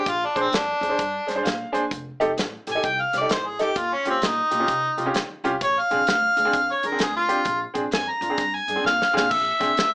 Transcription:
Already playing: G4
0.06 A#1 F4, kick, closed hi-hat
0.25 D4
0.35 A#1 D4 G#4 C5, kick, closed hi-hat
0.41 C4
0.52 F2 D4, snare, closed hi-hat
0.81 F2 G#4 C5, closed hi-hat
0.89 D4 G#4 C5
0.99 G2, kick, closed hi-hat
1.27 G2 G#4 C5, snare, closed hi-hat
1.35 D4 G#4 C5
1.43 A#2 F5, closed hi-hat
1.47 snare
1.72 D#2 D4 G#4 C5 G#5, closed hi-hat
1.91 F1, kick, closed hi-hat
2.20 F1 D#4 G4 A4, closed hi-hat
2.37 A1, snare, closed hi-hat
2.67 A1 G4 A4, snare, closed hi-hat
2.72 D#4 G4 G#5
2.76 A4
2.83 C2 G5, kick, closed hi-hat
3.01 F5
3.13 C2 G4 C5, snare, closed hi-hat
3.17 D#4 G4 D5
3.22 A4
3.29 A1 C5, snare, closed hi-hat
3.46 G#4
3.59 D#4 G4 A4, snare, closed hi-hat
3.76 D#2 F4, kick, closed hi-hat
3.94 C#4
4.05 D#2 C#4 F4 G4, closed hi-hat
4.10 C4
4.22 A#2 D#4, snare, closed hi-hat
4.51 A#2 F4 G4, closed hi-hat
4.60 C#4 F4 G4
4.68 C3, kick, closed hi-hat
4.97 C3 F4 G4, closed hi-hat
5.06 C#4 F4 G4
5.14 D#3, snare, closed hi-hat
5.44 C2 C#4 F4 G4, closed hi-hat
5.61 A#1 C#5, kick, closed hi-hat
5.79 F5
5.91 A#1 C4 D4 G#4, closed hi-hat
6.07 D2, snare, closed hi-hat
6.36 D2 D4 G#4, closed hi-hat
6.45 C4 D4 G#4
6.53 F2, kick, closed hi-hat
6.72 C#5
6.83 F2 D4 G#4 A#4, closed hi-hat
6.92 C4 D4 G#4
6.99 D2 G#4, snare, closed hi-hat
7.16 F4
7.28 C4 D4 G4, closed hi-hat
7.45 A#1, kick, closed hi-hat
7.74 A#1 C4 D4 G#4, kick, closed hi-hat
7.91 F2 G#5, snare, closed hi-hat
8.10 A#5
8.21 F2 D4 F4, closed hi-hat
8.29 C4 D4 G#4
8.38 G2, kick, snare, closed hi-hat
8.56 G#5
8.68 G2 D4 G#4, closed hi-hat
8.76 C4 D4 G#4
8.84 A#2 F5, snare
9.02 snare
9.13 A#2 C4 D4 G#4 F5, snare
9.31 A#1 E5, kick, crash
9.60 A#1 C4 D4 G#4, kick, snare, closed hi-hat
9.77 D2, snare, closed hi-hat

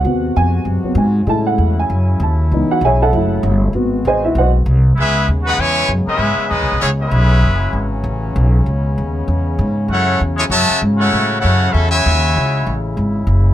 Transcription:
Already playing: F#5
0.04 D#2 C3 G#3 B3 C4 F#4
0.36 F2 G#5
0.65 F#2
0.83 F#3 B3 C4, muted upright bass stroke
0.95 G#2 G#5
1.26 A2 C#3 F#3 G#3 A3 C#4 E4 A5
1.47 F#5
1.58 E2
1.79 G#5
1.90 F#2
2.20 D#2 A5
2.51 C#2 C#3 E3 G#3 B3 D#4
2.69 F#4 F#5, muted upright bass stroke
2.81 B1 E5 G#5
2.85 G#4 C#5
3.02 A4 E5 F#5 A5
3.12 F#1 F#3 A3 E4
3.43 G1
3.73 G#1 G#3 B3 C4 F#4
4.05 A1 G#4 C5 D#5 G#5
4.25 E4 E5
4.35 B1 F#4 C5 F#5
4.39 D#5
4.66 C2
4.96 C#2 C#3 G#3 B3 C#4 E4
5.00 C#4 G#4 B4 E5
5.28 D#2
5.43 D#4 F#4 G#4 B4 F#5
5.56 E2 B2 E3 G#3 E4 B4 C#5 G#5
5.88 F#2
6.06 G#3 B3 C#4 E4 G#4 B4 E5, muted upright bass stroke
6.18 G#2
6.38 muted upright bass stroke
6.48 E2 G#3 B3 C#4 D#4 G#4 B4 D#5
6.62 C#2
6.72 B1
6.79 C#2 E3 G#3 B3 C#4 E4 G#4 C#5
6.99 G#3 B3 C#4 E4 G#4 B4 E5
7.11 B1
7.43 F#1 C#3 E3 F#3
7.73 G#1
8.04 A1
8.36 B1
8.66 C#2 G#3 B3
8.98 D#2
9.28 E2
9.59 G#2
9.88 F#2 F#3 A3 C#4 F#4 C#5 F#5
9.92 E4 A4
10.20 E2
10.36 G#3 E4 A4 C#5 G#5
10.50 F#2 C#3 E3 A3 F#4 C#5 E5 A5
10.70 muted upright bass stroke
10.82 G#2
10.97 A3 C#4 E4 F#4 A4 C#5 F#5
11.13 A2
11.40 F#2 A3 C#4 E4 F#4 A4 C#5 F#5
11.71 E2 A3 C#4 E4 F#4 A4 E5
11.90 C#3 G#3 E4 F#4 C#5 E5 G#5
12.06 D#2
12.36 C#2 G#3 E4
12.66 A1
12.97 G#1
13.27 F#1

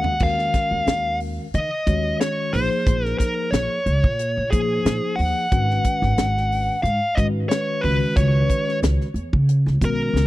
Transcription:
Already playing: D#2 D#3 G#3 C#4 F#4 A#4 F5 F#5
0.04 floor tom
0.20 D#2 D#3 G#3 C#4 F#4 A#4 F5, kick, crash
0.39 snare
0.54 kick, snare, closed hi-hat
0.71 D#2
0.87 D#2, snare, closed hi-hat
1.20 open hi-hat
1.54 D#3 D#5, closed hi-hat
1.87 D#2 D#3 G#3 C#4 F#4 C#5, kick, closed hi-hat
2.20 C#5, snare, closed hi-hat
2.53 A#1 F3 A#3 D#4 G#4 C5, open hi-hat
2.87 A#1, kick, closed hi-hat
3.05 A#4, snare
3.18 A#4, kick, snare, closed hi-hat
3.51 A#1 C#5, snare, closed hi-hat
3.86 C#2, closed hi-hat
4.04 A#2, kick
4.19 closed hi-hat
4.37 A#1
4.50 A#2 F3 A#3 D#4 G#4 C5, kick, closed hi-hat
4.85 A#2, snare, closed hi-hat
5.16 D#2 F#5, open hi-hat
5.52 G#1 D#3 G#3 C#4 F#4 B4, kick, closed hi-hat
5.71 snare
5.84 kick, closed hi-hat
6.02 G#1, snare
6.18 G#1, snare, closed hi-hat
6.37 snare
6.52 open hi-hat
6.83 G#2 F5, closed hi-hat
7.15 G#2 D#3 G#3 C#4 F#4 B4 D#5, kick, closed hi-hat
7.49 C#5, snare, closed hi-hat
7.81 C#2 D#3 G#3 C#4 F#4 B4, open hi-hat
8.16 C#2 C#5, kick, closed hi-hat
8.50 kick, closed hi-hat
8.69 snare
8.83 C#2, snare, closed hi-hat
9.01 snare
9.14 E2, closed hi-hat
9.33 C#3, kick
9.49 closed hi-hat
9.66 C#2, snare
9.81 B1 D#3 G#3 B3 C#4 F#4 A#4, kick, closed hi-hat
10.14 C#2, snare

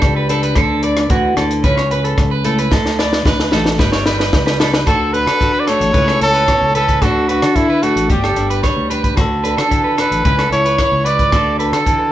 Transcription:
Already playing: G3 D4 G4 A4 B4
0.02 C#2, kick, cross-stick, closed hi-hat
0.16 B4
0.29 D4 A4 B4, closed hi-hat
0.43 B4, closed hi-hat
0.55 D2 D3 D4 A4, kick, cross-stick, closed hi-hat
0.83 B4 D5, closed hi-hat
0.97 cross-stick, closed hi-hat
1.10 D2 E3 F#4, kick, closed hi-hat
1.37 D2 D3 A4, cross-stick, closed hi-hat
1.51 closed hi-hat
1.64 C#2 C#3 C#4 B4, kick, closed hi-hat
1.77 C#5, cross-stick
1.91 B4, closed hi-hat
2.04 A4, closed hi-hat
2.18 C#2, kick, cross-stick, closed hi-hat
2.31 B4
2.44 A3 E4 A4, closed hi-hat
2.58 B4, closed hi-hat
2.71 D2 D3 A4, muted nylon-string guitar stroke, kick, snare
2.86 snare
2.99 B4 D5, snare
3.13 snare
3.25 D2 B4, kick, snare
3.40 snare
3.51 A1 A3 F#4 A4, snare
3.66 snare
3.78 G1 G3 G4 B4, kick, snare
3.92 C#5, snare
4.06 B4, snare
4.19 B4, snare
4.33 C#2, kick, snare
4.46 B4, snare
4.60 D4 A4 B4, snare
4.73 B4, snare
4.87 D2 D3 F#4 A4, kick, cross-stick, closed hi-hat
5.13 D4 B4, closed hi-hat
5.27 D3 A4, cross-stick, closed hi-hat
5.41 F#4, kick, closed hi-hat
5.54 B4
5.60 D5
5.67 A3 D4 A4 C#5, cross-stick, closed hi-hat
5.81 A1, closed hi-hat
5.93 C#2 C#3 A3 C#4 E4 B4, kick, closed hi-hat
6.07 A4, cross-stick
6.21 C#2 C#4 A4, closed hi-hat
6.34 B4, closed hi-hat
6.47 B2 C#5, kick, cross-stick, closed hi-hat
6.61 C#2
6.75 C#3 A4 B4, closed hi-hat
6.88 B4, kick, closed hi-hat
7.02 D2 D3 D4 F#4 A4, kick, cross-stick, closed hi-hat
7.29 D4 F#4 B4, closed hi-hat
7.42 D3 A4, cross-stick, closed hi-hat
7.56 D4 E4, kick, closed hi-hat
7.70 B4
7.82 A3 D4 F#4 A4, closed hi-hat
7.96 A1, closed hi-hat
8.09 G1 G3 D4 G4, kick, closed hi-hat
8.23 A4, cross-stick
8.36 G1 D4, closed hi-hat
8.50 B4, closed hi-hat
8.63 B4 C#5, kick, cross-stick, closed hi-hat
8.77 D2
8.90 D4 G4 B4, closed hi-hat
9.04 B4, kick, closed hi-hat
9.17 D2 D3 F#4 A4, muted clean electric guitar stroke, kick, cross-stick, closed hi-hat
9.44 D4 A4 B4, closed hi-hat
9.57 D3 A4, cross-stick, closed hi-hat
9.71 E3, kick, closed hi-hat
9.84 B4
9.97 D3 A4 B4, cross-stick, closed hi-hat
10.11 A1, closed hi-hat
10.25 C#2 C#3 E4 B4, kick, closed hi-hat
10.38 A4, cross-stick
10.51 C#2 E4 C#5, closed hi-hat
10.66 B4, closed hi-hat
10.78 B4 C#5, kick, cross-stick, closed hi-hat
10.92 C#2
11.05 E4 B4 D5, closed hi-hat
11.19 B4, kick, closed hi-hat
11.32 D2 D3 F#4 A4, kick, cross-stick, closed hi-hat
11.59 D4 A4 B4, closed hi-hat
11.72 D3 A4, cross-stick, closed hi-hat
11.86 E3, kick, closed hi-hat
12.00 muted clean electric guitar stroke

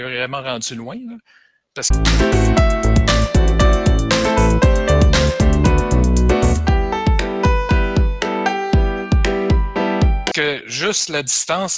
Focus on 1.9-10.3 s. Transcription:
Already playing: A1 G4
1.93 closed hi-hat
2.06 snare, clap, closed hi-hat
2.19 A3 C4 E4 G4, closed hi-hat
2.32 A1 A3 C4 E4 F#4, open hi-hat
2.45 closed hi-hat
2.57 E5, kick, closed hi-hat
2.70 closed hi-hat
2.83 A1, closed hi-hat
2.96 kick, closed hi-hat
3.08 D5, snare, clap, closed hi-hat
3.22 closed hi-hat
3.35 A1 A3 C4 E4 F#4, kick, closed hi-hat
3.48 closed hi-hat
3.59 A3 C4 E4 F#4 D5, kick, closed hi-hat
3.73 closed hi-hat
3.86 A1, kick, closed hi-hat
3.99 closed hi-hat
4.11 C5, snare, clap, closed hi-hat
4.24 A3 C4 E4 A4, closed hi-hat
4.37 A1 B4, open hi-hat
4.50 closed hi-hat
4.62 A3 C4 D4 G4 C5, kick, closed hi-hat
4.76 closed hi-hat
4.88 D2 D5, closed hi-hat
5.01 kick, closed hi-hat
5.13 C5, snare, clap, closed hi-hat
5.27 closed hi-hat
5.40 D2 A3 C4 D4 G4, kick, closed hi-hat
5.53 closed hi-hat
5.64 A3 B3 D4 F#4 B4, kick, closed hi-hat, high tom
5.78 closed hi-hat
5.91 B1, closed hi-hat, mid tom
6.04 closed hi-hat
6.17 closed hi-hat
6.29 A3 B3 D4 F#4, closed hi-hat
6.42 B1, floor tom, open hi-hat
6.55 closed hi-hat, floor tom
6.67 G3 B3 E4 G4, kick
6.92 A4
7.07 kick
7.19 G3 B3 E4 G4, finger snap
7.43 B4, kick
7.69 G3 B3 E4 G4 B4, kick
7.97 kick
8.22 G3 B3 E4 A4, finger snap
8.46 G4
8.73 G3 B3 E4 G4, kick
9.12 kick
9.24 G3 B3 E4 G4, finger snap
9.50 B5, kick
9.76 G3 B3 E4 G4 A5
10.02 G5, kick
10.27 G3 B3 E4 G4 F#5, finger snap

